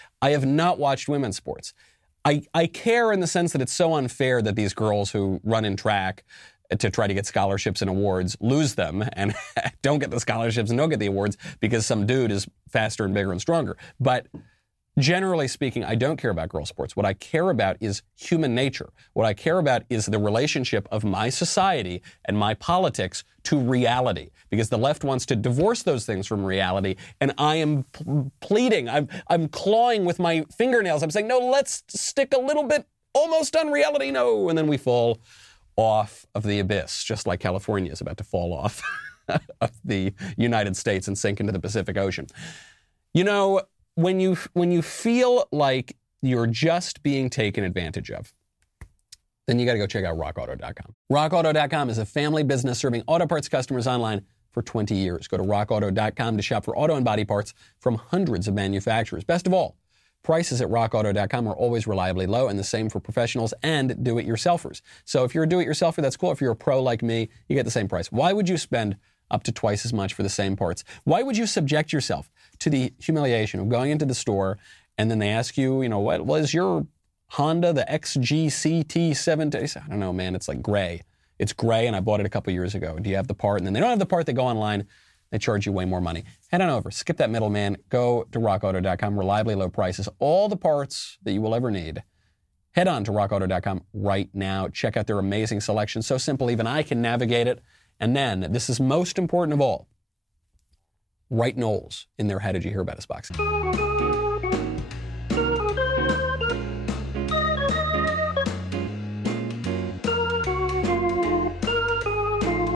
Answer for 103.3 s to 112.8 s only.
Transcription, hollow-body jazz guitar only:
X:1
M:4/4
L:1/8
Q:"Swing" 1/4=152
K:Bbm
V:1 name="Hollow-body jazz guitar"
z3 [E,B,DG] z2 [E,B,DG] z | z2 [E,B,DG] z2 [E,B,DG] z2 | [A,DF]3 [A,DF]3 z [A,DF] | z3 [A,DF] z2 [A,DF] z |
[G,B,DF] z4 z [G,B,DF]2 | [F,=A,E^G] z4 z [F,A,EG]2 |]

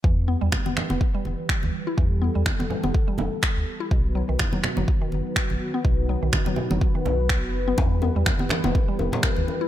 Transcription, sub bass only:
X:1
M:4/4
L:1/16
Q:"Swing 16ths" 1/4=124
K:Em
V:1 name="Sub bass" clef=bass
E,,3 E,, z3 E,,, z2 E,,, z2 D,, z2 | E,,3 E,, z3 E,,, z2 E,,, z2 D,, z2 | B,,,3 B,,, z3 F,,, z2 F,,, z2 A,,, z2 | B,,,3 B,,, z3 F,,, z2 B,,,3 F,,,3 |
E,,3 E,, z3 E,,, z2 E,,, z2 D,, z2 |]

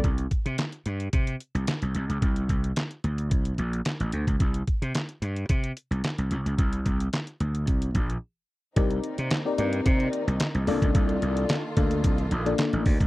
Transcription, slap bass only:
X:1
M:4/4
L:1/16
Q:1/4=110
K:Cdor
V:1 name="Slap bass" clef=bass
C,,2 z C, z2 G,,2 C,2 z C,, z C,, C,, _D,, | C,,2 C,,2 z2 D,,2 C,,2 B,,,2 z A,,, D,, _D,, | C,,2 z C, z2 G,,2 C,2 z C,, z C,, C,, _D,, | C,,2 C,,2 z2 D,,2 C,,2 B,,,2 z4 |
C,,2 z C, z2 G,,2 C,2 z C,, z C,, C,, _D,, | C,,2 C,,2 z2 D,,2 C,,2 B,,,2 z A,,, D,, _D,, |]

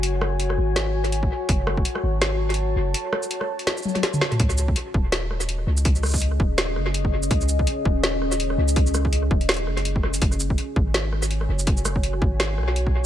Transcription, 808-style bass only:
X:1
M:4/4
L:1/8
Q:"Swing 16ths" 1/4=165
K:F#dor
V:1 name="808-style bass" clef=bass
F,,,3 G,,,4 z | F,,,2 z G,,,4 F,,, | z8 | C,,2 z D,,,4 C,,- |
C,,3 D,,,2 F,,,3 | C,,2 z D,,,4 C,,- | C,,3 D,,,2 F,,,3 | F,,,2 z G,,,4 F,,,- |
F,,,3 G,,,2 B,,,3 |]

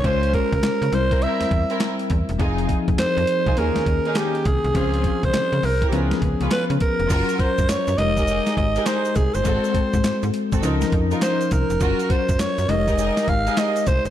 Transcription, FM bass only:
X:1
M:4/4
L:1/16
Q:"Swing 16ths" 1/4=102
K:Dblyd
V:1 name="FM bass" clef=bass
D,,3 D,, D, D, C,,3 =E,, E,, z3 E,, =E,,, | F,,,3 F,,, F,, F,, z C,, E,, E,, E,, z3 C,, C,, | D,,3 D,, z D, C,,2 D,,2 D,, D,, z D, z F,,, | [K:Gblyd] G,,, z G,, G,, G,, G,, F,,,4 A,,,2 z2 C,, =G,,, |
A,,, z A,, A,, A,, A,, z A,,, D,,2 F,,2 z2 C,, F,,, | G,,, z G,, G,, z G,, F,,,4 A,,,2 z2 C,, =G,,, |]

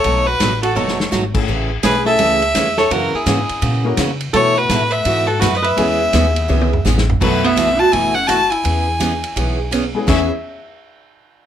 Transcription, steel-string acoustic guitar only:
X:1
M:4/4
L:1/16
Q:"Swing" 1/4=167
K:E
V:1 name="Steel-string acoustic guitar"
[B,,F,A,DF]2 z2 [B,,F,A,DF] z3 [B,,F,A,DF]2 z2 [B,,F,A,DF] z3 | [C,E,A,CG]2 z2 [C,E,A,CG] z3 [C,E,A,CG]2 z2 [C,E,A,CG] z3 | [C,E,^A,CF]2 z2 [C,E,A,CF] z3 [C,E,A,CF]2 z2 [C,E,A,CF] z3 | [B,,E,A,EF]2 z2 [B,,E,A,EF] z3 [B,,E,A,EF]2 z2 [B,,E,A,EF] z3 |
[E,B,CG]2 z2 [E,B,CG] z3 [E,B,CG]2 z2 [E,B,CG] z3 | [B,,E,A,EF]2 z2 [B,,E,A,EF] z3 [B,,E,A,EF]2 z2 [B,,E,A,EF] z3 | [E,B,CG]2 z2 [E,B,CG] z3 [E,B,CG]2 z2 [E,B,CG] z3 | [E,B,CG]2 z12 z2 |]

